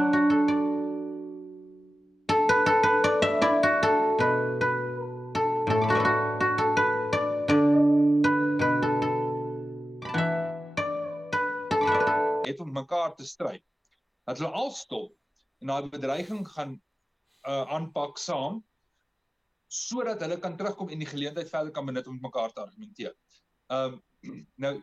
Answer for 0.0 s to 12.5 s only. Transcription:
0.00 1.89 F#3 medium
0.00 1.34 D4 soft
0.00 0.30 A4 medium
0.00 0.51 B4 medium
0.00 0.48 D5 medium
0.00 0.95 E5 medium
0.00 1.39 F#5 medium
0.00 0.77 A5 medium
0.13 1.53 F#4 medium
0.30 1.71 A4 medium
0.48 1.90 D5 medium
2.29 2.66 A4 medium
2.49 2.83 B4 medium
2.66 3.82 A4 loud
2.83 4.20 B4 medium
3.04 3.41 D5 loud
3.22 4.94 E5 loud
3.42 6.02 E4 medium
3.42 5.27 D5 medium
3.63 5.90 F#4 medium
3.83 5.05 A4 loud
4.19 5.69 B2 soft
4.19 4.61 B4 medium
4.61 5.05 B4 medium
5.05 5.35 A4 medium
5.35 5.70 A4 medium
5.67 7.50 A2 soft
5.67 6.00 A4 medium
5.82 7.19 B5 soft
5.82 7.03 D6 soft
5.89 6.04 F#4 medium
5.89 7.53 F#5 soft
5.89 7.33 A5 soft
5.95 6.76 B4 soft
5.95 7.12 D5 soft
5.95 7.67 E5 soft
6.00 6.58 A4 soft
6.05 6.40 F#4 medium
6.41 8.84 F#4 medium
6.58 8.78 A4 medium
6.77 8.24 B4 medium
7.13 7.49 D5 loud
7.48 9.75 D3 medium
7.48 9.34 D5 medium
8.24 8.61 B4 medium
8.59 10.16 B2 soft
8.59 10.66 B4 medium
8.82 9.01 A4 medium
9.02 11.21 A4 medium
10.02 11.40 B5 soft
10.02 11.24 D6 soft
10.09 11.53 A5 soft
10.14 12.40 E3 soft
10.14 11.74 F#5 soft
10.18 11.90 E5 medium
10.77 11.11 D5 medium
11.11 11.33 B4 medium
11.33 11.87 B4 medium
11.71 12.06 A4 medium
11.81 12.45 B5 soft
11.81 12.45 D6 soft
11.85 12.00 B4 medium
11.85 12.45 F#5 soft
11.85 12.45 A5 soft
11.92 12.45 D5 soft
11.92 12.45 E5 soft
12.00 12.45 B4 soft
12.07 12.45 A4 medium

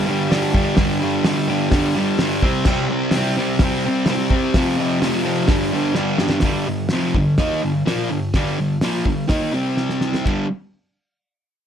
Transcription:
0.06 0.27 G2 medium
0.06 0.29 D3 medium
0.06 0.31 G3 medium
0.29 0.74 G2 medium
0.29 0.55 D3 medium
0.29 0.53 G3 medium
0.29 snare loud
0.29 open hi-hat medium
0.53 0.76 D3 medium
0.53 0.79 G3 medium
0.53 kick loud
0.75 1.23 G2 loud
0.75 1.03 D3 loud
0.75 1.00 G3 loud
0.75 kick loud
0.75 snare loud
0.75 open hi-hat medium
1.00 1.25 D3 medium
1.00 1.28 G3 medium
1.24 1.51 G2 medium
1.24 1.49 D3 loud
1.24 1.48 G3 loud
1.24 snare loud
1.24 open hi-hat medium
1.49 1.69 G2 medium
1.49 1.72 D3 medium
1.49 1.73 G3 medium
1.71 1.98 G2 medium
1.71 1.96 D3 medium
1.71 1.94 G3 medium
1.71 kick loud
1.71 snare loud
1.71 open hi-hat medium
1.96 2.18 G2 medium
1.96 2.19 D3 medium
1.96 2.21 G3 medium
2.19 2.41 G2 medium
2.19 2.42 D3 medium
2.19 2.43 G3 loud
2.19 snare loud
2.19 open hi-hat medium
2.42 2.67 G3 medium
2.42 2.69 C4 loud
2.42 kick medium
2.46 2.65 C3 medium
2.65 3.12 C3 medium
2.65 2.92 G3 loud
2.65 kick loud
2.65 snare loud
2.65 crash loud
2.70 2.89 C4 loud
2.90 3.15 G3 medium
2.90 3.16 C4 medium
3.11 3.39 C3 medium
3.11 snare loud
3.11 open hi-hat medium
3.16 3.38 G3 medium
3.16 3.36 C4 loud
3.37 3.60 C3 medium
3.37 3.62 G3 medium
3.37 3.63 C4 medium
3.59 3.87 C3 medium
3.59 kick loud
3.59 snare loud
3.59 open hi-hat medium
3.63 3.86 G3 medium
3.63 3.83 C4 medium
3.85 4.06 C3 medium
3.85 4.08 G3 medium
3.85 4.10 C4 medium
4.06 4.53 C3 medium
4.06 4.34 G3 medium
4.06 snare loud
4.06 open hi-hat medium
4.11 4.30 C4 medium
4.30 4.53 C4 medium
4.30 kick medium
4.35 4.55 G3 medium
4.54 4.99 F2 medium
4.54 4.80 C3 loud
4.54 4.76 F3 loud
4.54 kick loud
4.54 snare loud
4.54 open hi-hat medium
4.77 5.01 C3 medium
4.77 5.03 F3 medium
5.00 5.25 F2 medium
5.00 5.24 C3 medium
5.00 5.21 F3 medium
5.00 snare loud
5.00 open hi-hat medium
5.23 5.47 F2 medium
5.23 5.47 C3 medium
5.23 5.46 F3 medium
5.47 5.74 G2 loud
5.47 5.72 D3 loud
5.47 5.71 G3 loud
5.47 kick loud
5.47 snare loud
5.47 open hi-hat medium
5.72 5.93 G2 medium
5.72 5.96 D3 medium
5.72 5.97 G3 loud
5.95 6.41 G2 medium
5.95 6.21 D3 medium
5.95 snare medium
5.99 6.18 G3 medium
6.18 6.43 D3 medium
6.18 6.42 G3 medium
6.18 snare medium
6.29 snare loud
6.40 6.66 G2 medium
6.40 kick loud
6.40 snare loud
6.40 open hi-hat medium
6.44 6.67 D3 medium
6.44 6.67 G3 loud
6.67 6.86 G2 medium
6.67 6.87 D3 medium
6.89 7.14 F2 medium
6.89 7.15 C3 medium
6.89 snare loud
6.89 open hi-hat medium
6.93 7.15 F3 loud
7.15 7.35 G2 medium
7.15 7.35 D3 medium
7.15 kick medium
7.38 7.62 D#3 loud
7.38 7.62 A#3 medium
7.38 7.62 D#4 loud
7.38 kick loud
7.38 snare loud
7.38 open hi-hat medium
7.62 7.81 G2 medium
7.62 7.82 D3 medium
7.86 8.09 A#2 medium
7.86 8.09 F3 loud
7.86 8.10 A#3 loud
7.86 snare loud
7.86 open hi-hat medium
8.10 8.29 G2 medium
8.10 8.29 D3 medium
8.34 8.58 G2 loud
8.34 8.58 D3 loud
8.34 8.59 G3 medium
8.34 kick loud
8.34 snare loud
8.34 open hi-hat medium
8.60 8.78 G2 medium
8.60 8.78 D3 medium
8.81 9.05 A#2 loud
8.81 9.06 F3 medium
8.81 9.06 A#3 loud
8.81 snare loud
8.81 open hi-hat medium
9.05 9.25 G2 medium
9.05 9.25 D3 medium
9.05 kick medium
9.28 9.52 D#3 medium
9.28 9.52 A#3 medium
9.28 9.53 D#4 loud
9.28 kick loud
9.28 snare loud
9.28 open hi-hat medium
9.53 10.24 C3 medium
9.53 10.25 G3 medium
9.53 10.25 C4 medium
9.77 snare medium
9.89 snare medium
10.01 snare medium
10.14 snare medium
10.25 10.44 G2 medium
10.25 10.45 D3 medium
10.25 10.45 G3 medium
10.25 kick medium
10.25 ride bell medium

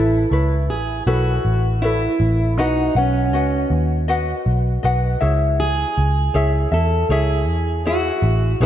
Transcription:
0.00 0.24 A1 medium
0.00 0.31 E4 soft
0.00 0.73 E4 medium
0.00 0.31 A4 soft
0.00 0.31 B4 soft
0.31 0.69 C#2 medium
0.31 1.06 E4 medium
0.31 1.08 B4 medium
0.31 1.06 C#5 medium
0.69 1.00 A1 medium
0.69 1.07 G#4 medium
1.07 1.37 B1 medium
1.07 1.82 E4 medium
1.07 1.85 F#4 medium
1.07 1.83 A4 medium
1.07 1.84 B4 medium
1.07 1.81 C#5 medium
1.45 2.06 A1 medium
1.82 2.53 E4 medium
1.82 2.58 E4 medium
1.82 2.59 A4 medium
1.82 2.58 B4 medium
1.82 2.58 C#5 medium
2.20 2.57 A1 medium
2.57 2.88 B1 medium
2.57 2.97 D#4 medium
2.57 2.96 F#4 medium
2.57 2.96 B4 medium
2.57 2.96 D#5 medium
2.57 2.95 F#5 medium
2.95 3.33 B1 medium
2.95 3.68 C#4 medium
2.95 3.32 F#4 soft
2.95 3.34 B4 soft
2.95 3.33 F#5 soft
3.33 3.64 C#2 medium
3.33 4.08 F#4 medium
3.33 4.08 B4 medium
3.33 4.07 D#5 medium
3.33 4.09 F#5 medium
3.70 4.32 D#2 medium
4.08 4.83 F#4 medium
4.08 4.83 B4 medium
4.08 4.82 D#5 medium
4.08 4.84 F#5 medium
4.46 4.77 B1 medium
4.83 5.15 B1 medium
4.83 5.21 F#4 medium
4.83 5.21 B4 medium
4.83 5.21 D#5 medium
4.83 5.20 F#5 medium
5.21 5.84 C#2 medium
5.21 6.35 E4 medium
5.21 6.34 G#4 medium
5.21 6.34 C#5 medium
5.21 6.35 E5 medium
5.60 6.69 G#4 medium
5.98 6.28 C#2 medium
6.34 6.65 C#2 medium
6.34 6.72 E4 medium
6.34 6.72 G#4 medium
6.34 6.72 C#5 medium
6.34 6.71 E5 medium
6.72 7.03 E2 medium
6.72 7.10 E4 soft
6.72 7.11 A4 medium
6.72 7.10 E5 soft
7.09 7.47 C#2 medium
7.09 7.86 E4 medium
7.09 7.86 G#4 medium
7.09 7.85 C#5 medium
7.09 7.87 E5 medium
7.47 8.09 E2 medium
7.85 8.62 E4 medium
7.85 8.63 F#4 medium
7.85 8.61 G#4 medium
7.85 8.60 C#5 medium
7.85 8.65 E5 medium
8.22 8.54 A1 medium
8.60 8.65 B1 medium
8.60 8.65 G#4 medium
8.60 8.65 B4 medium
8.60 8.65 C#5 medium

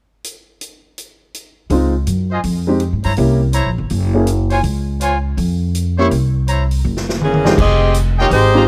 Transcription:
0.24 closed hi-hat soft
0.61 closed hi-hat soft
0.98 closed hi-hat soft
1.34 closed hi-hat soft
1.70 2.04 C#2 medium
1.70 1.92 G#3 soft
1.70 1.92 C4 soft
1.70 1.92 D#4 soft
1.70 1.92 F4 medium
1.70 open hi-hat soft
2.07 2.41 F#2 medium
2.07 closed hi-hat soft
2.31 2.40 F4 medium
2.31 2.40 C5 medium
2.31 2.40 D#5 medium
2.31 2.40 G#5 medium
2.44 2.89 F2 medium
2.44 open hi-hat soft
2.67 2.79 G#3 soft
2.67 2.80 C4 soft
2.67 2.80 D#4 soft
2.67 2.80 G4 medium
2.80 closed hi-hat soft
2.93 3.04 G#2 medium
3.04 3.16 G2 medium
3.04 3.13 E4 medium
3.04 3.13 C5 medium
3.04 3.13 C#5 medium
3.04 3.13 A#5 medium
3.04 open hi-hat soft
3.17 3.63 C2 medium
3.17 3.39 A#3 soft
3.17 3.39 C#4 soft
3.17 3.39 E4 soft
3.17 3.39 G4 soft
3.17 open hi-hat soft
3.53 3.70 E4 medium
3.53 3.70 C5 medium
3.53 3.70 C#5 medium
3.53 3.70 A#5 medium
3.53 closed hi-hat soft
3.66 3.78 A#1 medium
3.78 3.90 G1 medium
3.90 4.60 F#1 medium
3.90 open hi-hat soft
4.14 4.26 A#3 soft
4.14 4.26 C#4 soft
4.14 4.26 E4 soft
4.14 4.27 G#4 medium
4.27 closed hi-hat soft
4.50 4.60 F4 medium
4.50 4.60 C5 medium
4.50 4.60 C#5 medium
4.50 4.60 G#5 medium
4.50 open hi-hat soft
4.63 5.33 C#2 medium
4.63 open hi-hat soft
5.01 5.17 F4 medium
5.01 5.17 C5 medium
5.01 5.17 C#5 medium
5.01 5.17 G#5 medium
5.01 closed hi-hat soft
5.37 6.07 F2 medium
5.37 open hi-hat soft
5.75 closed hi-hat soft
5.98 6.10 A#3 soft
5.98 6.10 C#4 soft
5.98 6.07 E4 medium
5.98 6.10 E4 soft
5.98 6.11 G4 medium
5.98 6.07 C5 medium
5.98 6.07 C#5 medium
5.98 6.07 C#6 medium
6.11 6.81 C2 medium
6.11 open hi-hat soft
6.48 6.64 E4 medium
6.48 6.64 C5 medium
6.48 6.64 C#5 medium
6.48 6.64 A#5 medium
6.48 closed hi-hat soft
6.71 open hi-hat soft
6.84 7.54 F#1 medium
6.97 snare soft
7.09 snare medium
7.21 7.56 E3 medium
7.21 7.56 A#3 medium
7.21 7.56 C#4 medium
7.21 7.56 G#4 medium
7.21 mid tom soft
7.34 mid tom medium
7.45 7.56 F2 medium
7.45 7.57 G#3 soft
7.45 7.57 C4 soft
7.45 7.57 D#4 soft
7.45 7.53 F4 medium
7.45 7.57 G4 medium
7.45 7.53 G#4 medium
7.45 7.53 D#5 medium
7.45 7.54 G5 medium
7.45 snare medium
7.58 8.28 F1 medium
7.58 7.96 C4 medium
7.58 7.96 G4 medium
7.58 7.95 G#4 medium
7.58 7.95 D#5 loud
7.58 kick medium
7.58 crash medium
7.94 closed hi-hat soft
8.18 8.31 A#3 medium
8.18 8.31 D#4 medium
8.18 8.27 F4 medium
8.18 8.31 G4 medium
8.18 8.27 G#4 medium
8.18 8.31 C#5 medium
8.18 8.27 D#5 medium
8.18 8.27 G5 medium
8.31 8.68 G#1 medium
8.31 8.66 G#3 medium
8.31 8.66 D#4 medium
8.31 8.66 G4 medium
8.31 8.66 C5 medium
8.31 open hi-hat soft
8.54 8.66 G#3 medium
8.54 8.66 C4 soft
8.54 8.66 D#4 soft
8.54 8.64 F4 medium
8.54 8.67 F4 soft
8.54 8.67 G4 medium
8.54 8.63 G#4 medium
8.54 8.64 D#5 medium
8.54 8.64 A#5 medium

